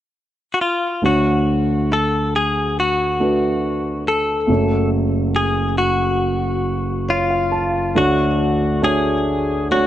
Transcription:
0.54 clean electric guitar F#4
0.61 clean electric guitar F4
1.02 grand piano D2 D3 A3 D4 F#4 C#5, clean electric guitar F#4
1.93 clean electric guitar A4
2.36 clean electric guitar G#4
2.80 clean electric guitar F#4
3.20 grand piano A3 D4 F#4 B4
4.08 clean electric guitar A4
4.47 grand piano F#1 F#2 F#3 A3
4.51 grand piano C#5
5.36 clean electric guitar G#4
5.78 clean electric guitar F#4
7.09 clean electric guitar F4, grand piano C#5
7.30 grand piano F5
7.52 grand piano A5
7.95 grand piano D2 D3 A3 D4 F#4 C#5, clean electric guitar F#4
8.82 grand piano A3 D4 F#4 C#5, clean electric guitar G#4
9.71 grand piano A3 D4 F#4 C#5, clean electric guitar F#4

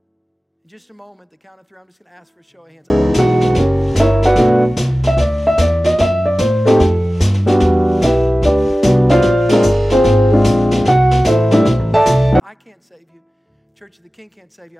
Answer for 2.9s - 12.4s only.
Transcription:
Already playing: upright bass C#2, upright piano E3 G#3 B3 D#4
3.14 upright bass B1, snare, hi-hat pedal
3.19 upright piano F#4 F#5
3.41 snare
3.55 upright bass F#1, upright piano C#4 G4 A#4 C#5, brush sweep, snare
3.95 upright bass G1, snare, hi-hat pedal
4.00 upright piano E4 A#4 C#5 E5
4.22 upright piano B4 D5 F#5, snare
4.27 upright piano F#4
4.36 upright bass B1, upright piano A3 B3 D4 F#4, brush sweep, snare
4.77 upright bass C2, snare, hi-hat pedal
5.04 upright piano E5, snare
5.17 upright bass D2, upright piano D5, brush sweep, snare
5.47 upright piano E5
5.58 upright bass E2, upright piano D5, snare, hi-hat pedal
5.84 upright piano D#5, snare
5.98 upright bass F#2, upright piano E5, brush sweep, snare
6.26 upright piano D5
6.38 upright bass A2, upright piano C5, snare, hi-hat pedal
6.65 upright piano A3 C4 D#4 G4 A4, snare
6.80 upright bass F2, brush sweep, snare
7.20 upright bass G2, snare, hi-hat pedal
7.34 snare
7.46 upright piano G3 B3 D4 F#4, snare
7.60 upright bass E2, brush sweep, snare
8.01 upright bass B1, upright piano E4 G4 B4 E5, snare, hi-hat pedal
8.42 upright bass D2, upright piano D4 G4 B4 D5, brush sweep, snare
8.69 muted upright bass stroke
8.83 upright bass C2, upright piano G3 B3 D4 F#4, snare, hi-hat pedal
9.09 upright piano F4 C5 D5 F5, snare
9.22 upright bass A#1, brush sweep, snare
9.49 upright piano G#3 C4 D4 F4 G#4 A#4 D5, snare, ride
9.63 upright bass G1, hi-hat pedal
9.90 upright piano C4 F4 G#4 C5, snare
10.04 upright bass G#1, brush sweep, snare
10.31 upright piano G#3 C4 D4 F4
10.44 upright bass A#1, snare, hi-hat pedal
10.71 snare
10.85 upright bass C2, upright piano F#4 F#5, brush sweep, snare
11.11 snare
11.25 upright bass A1, upright piano E4 A4 C5 E5, snare, hi-hat pedal
11.51 upright piano G3 A3 D4 E4, snare
11.65 upright bass B1, brush sweep, snare
11.79 upright bass A1
11.93 upright bass G1, upright piano A4 D5 E5 A5
12.06 upright bass C2, snare, hi-hat pedal
12.32 upright piano F#3 B3 C4 E4 F#4 C5 D5 F#5

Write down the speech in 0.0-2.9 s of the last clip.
In just a moment, the count of three, I'm just going to ask for a show of hands.